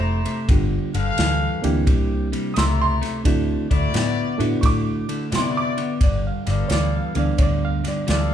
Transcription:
Already playing: F1 C3 A3 E4 C5 D5 A#5
0.25 C3 A3, ride
0.48 G1 G2 D3 A3 B3 D4 F4 G4, kick, ride
0.94 G1 G2 D3 A4 B4 F5, ride
1.18 D2 G2 E3, snare, ride
1.62 D2 G2 E3 A#3 C4 D4 E4 G4, ride
1.87 C2 C3 G3, kick, ride
2.32 C3 G3, ride
2.54 C#2 C3 A3 E4 D5 A#5 D#6, snare, ride
2.58 C6 E6
2.82 C6
3.01 C3 A3, snare, ride
3.24 D2 D3 A3 C4 D4 E4 F#4, kick, ride
3.70 D2 D3 A3 E4 F#4 D5, kick, ride
3.94 A2 D3 B3, snare, ride
4.38 A2 D3 A3 B3 D4 E4 F#4, ride
4.61 A2 D3 A3 C#6, kick, snare, ride
4.66 D6
5.09 D3 A3, ride
5.31 C3 D3 B3 E4 F#4 D5, snare, ride
5.35 C6
5.57 D6
5.77 D3 B3, ride
6.01 G1 G2 D3 D5, kick, ride
6.27 F5
6.45 G1 G2 D3 B3 G4 A4 F5, snare, ride
6.50 D5
6.68 D2 G2 E3 C#5, snare, ride
6.73 D5
6.96 F5
7.15 D2 G2 E3 A3 B3 D4 F5, ride
7.19 D5
7.38 D2 G2 D3 C#5, kick, ride
7.43 D5
7.65 F5
7.84 G2 D3, snare, ride
7.88 D5
8.07 D2 G2 E3 B3 G4 A4 D5 F5, snare, ride

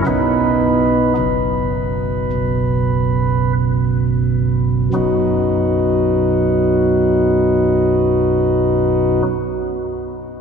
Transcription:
0.06 B1 B2 B3 D#4 B4
1.17 F#1 F#2
2.33 B1
4.93 B1 F#2 F#3 B3 D#4 F#4

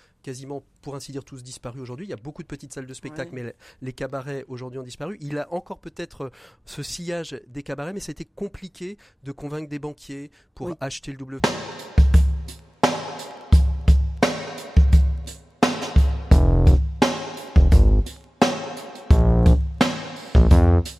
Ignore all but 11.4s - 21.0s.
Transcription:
11.44 snare, closed hi-hat
11.79 closed hi-hat
11.98 kick, closed hi-hat
12.13 kick, closed hi-hat
12.48 closed hi-hat
12.83 snare, closed hi-hat
13.19 closed hi-hat
13.52 kick, closed hi-hat
13.88 kick, closed hi-hat
14.23 snare, closed hi-hat
14.58 closed hi-hat
14.77 kick
14.92 kick, closed hi-hat
15.27 closed hi-hat
15.63 snare, closed hi-hat
15.81 snare, closed hi-hat
15.96 kick, closed hi-hat
16.31 F1, kick, closed hi-hat
16.67 kick, closed hi-hat
17.02 snare, closed hi-hat
17.37 closed hi-hat
17.56 F1, kick
17.72 G#1, kick, closed hi-hat
18.06 closed hi-hat
18.42 snare, closed hi-hat
18.77 closed hi-hat
18.95 closed hi-hat
19.10 A#1, kick, closed hi-hat
19.46 kick, closed hi-hat
19.81 snare, closed hi-hat
20.16 open hi-hat
20.35 A#1, kick
20.51 F2, kick, closed hi-hat
20.85 closed hi-hat

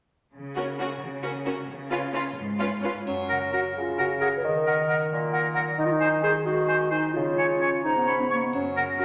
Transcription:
0.34 C#3
0.56 C#4 F#4 A#4
0.79 C#4 F#4 A#4
1.01 C#3
1.23 C#4 F#4 A#4
1.46 C#4 F#4 A#4
1.68 C#3
1.91 C#4 F4 B4
2.13 C#4 F4 B4
2.36 G#2
2.59 C#4 F4 B4
2.82 C#4 F4 B4
3.06 F#2 F#3 C#4, triangle
3.29 C#3 A#4 F#5
3.52 F#4 A#4 F#5
3.76 C#3 F#3 F4
3.98 C#3 F#4 A#4 F#5
4.20 F#3 G#4 A#4 F#5
4.38 B4
4.43 D#3 A#4
4.66 D#4 A#4 F#5
4.88 F#4 A#4 F#5
5.11 A#2 F#3
5.32 D#4 A#4 F#5
5.54 F#3 A#4 F#5
5.78 D#3 D#4
5.86 F4
5.92 D#4
6.00 D#4 C5 G#5
6.22 G#4 C5 G#5
6.45 D#3 G#3 F#4
6.68 D#4 C5 G#5
6.91 G#3 D#4 C5 G#5
7.14 C#3 F4
7.38 C#4 C#5 G#5
7.61 G#4 C#5 G#5
7.84 G#2 G#3 D#4 A#5
7.97 B3
8.06 C#4 C#5 B5
8.21 B3
8.30 G#3 A#3 C#5 C#6
8.43 B3
8.53 F#2 F#3 C#4, triangle
8.76 C#3 A#4 F#5
8.99 F#4 A#4 F#5

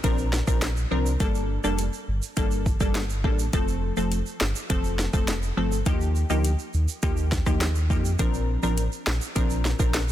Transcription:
Already playing: impact
0.04 A#1 F3 C4 D4 A#4, kick, closed hi-hat, shaker
0.18 shaker
0.33 snare, shaker
0.47 A#1 F3 C4 D4 A#4, kick, shaker
0.62 snare, clap, closed hi-hat, shaker
0.77 shaker
0.91 C2 F3 C4 D4 A#4
1.06 shaker
1.20 G1 G3 A#3 D4 A4, kick, closed hi-hat, shaker
1.35 shaker
1.64 F1 G3 A#3 D4 A4, shaker
1.78 closed hi-hat, shaker
1.93 shaker
2.08 G1
2.22 shaker
2.37 G1 G3 A#3 D4 A4, kick, closed hi-hat, shaker
2.51 shaker
2.66 kick, shaker
2.80 G1 G3 A#3 D4 A4, kick, shaker
2.95 snare, clap, closed hi-hat, shaker
3.10 shaker
3.24 A1 G3 A#3 D4 A4, kick
3.39 shaker
3.53 F1 F3 A3 C4 A4, kick, closed hi-hat, shaker
3.68 shaker
3.97 F1 F3 A3 C4 A4, shaker
4.12 closed hi-hat, shaker
4.26 shaker
4.41 G1, snare, clap
4.55 shaker
4.70 F1 F3 A3 C4 A4, kick, closed hi-hat, shaker
4.84 shaker
4.99 snare, shaker
5.13 F1 F3 A3 C4 A4, kick, shaker
5.28 snare, clap, closed hi-hat, shaker
5.43 shaker
5.57 G1 F3 A3 C4 A4
5.72 shaker
5.86 D#2 F3 A#3 D#4 G4, kick, closed hi-hat, shaker
6.01 shaker
6.15 shaker
6.30 D2 F3 A#3 D#4 G4, shaker
6.44 closed hi-hat, shaker
6.59 shaker
6.74 D#2, shaker
6.88 shaker
7.03 D#2 F3 A#3 D#4 G4, kick, closed hi-hat, shaker
7.17 shaker
7.32 kick, snare, shaker
7.46 D#2 F3 A#3 D#4 G4, kick, cross-stick, shaker
7.61 snare, clap, closed hi-hat, shaker
7.75 shaker
7.90 F2 F3 A#3 D#4 G4, kick, shaker
8.05 shaker
8.19 A#1 F3 C4 D4 A#4, kick, closed hi-hat, shaker
8.34 shaker
8.63 A1 F3 C4 D4 A#4, shaker
8.78 closed hi-hat, shaker
8.92 shaker
9.07 A#1, snare, clap
9.21 shaker
9.36 A#1 F3 C4 D4 A#4, kick, closed hi-hat, shaker
9.50 shaker
9.65 snare, shaker
9.79 A#1 F3 C4 D4 A#4, kick, shaker
9.94 snare, clap, closed hi-hat, shaker
10.08 shaker

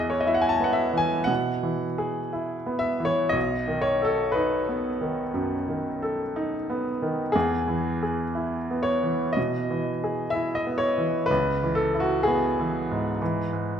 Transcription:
Already playing: E2 E3 G#4 B4 D#5
0.10 C#5
0.20 D#5
0.26 E4 E5
0.34 F#5
0.41 G#5
0.49 A5
0.56 G#5
0.60 B3 F#5
0.73 E5
0.93 E3
0.98 G#5
1.24 B2 F#5
1.63 E3
1.98 G#4
2.33 E4
2.66 B3
2.79 E5
3.00 E3
3.05 C#5
3.29 B1 D#5
3.68 D#3
3.81 C#5
4.05 A4
4.32 D#4 B4
4.69 B3
5.01 D#3
5.34 F#2
5.68 D#3
6.02 A4
6.36 D#4
6.70 B3
7.02 D#3
7.32 E2 G#4
7.68 E3
8.03 G#4
8.35 E4
8.71 B3
8.83 C#5
9.03 E3
9.33 D#5
9.37 B2
9.70 E3
10.04 G#4
10.30 E5
10.34 E4
10.55 D#5
10.67 B3
10.78 C#5
10.98 E3
11.26 B4
11.31 C#2
11.63 E3
11.75 A4
11.95 E4
12.00 F#4
12.23 B3 G#4
12.59 E3
12.91 G#2
13.22 E3
13.53 G#2

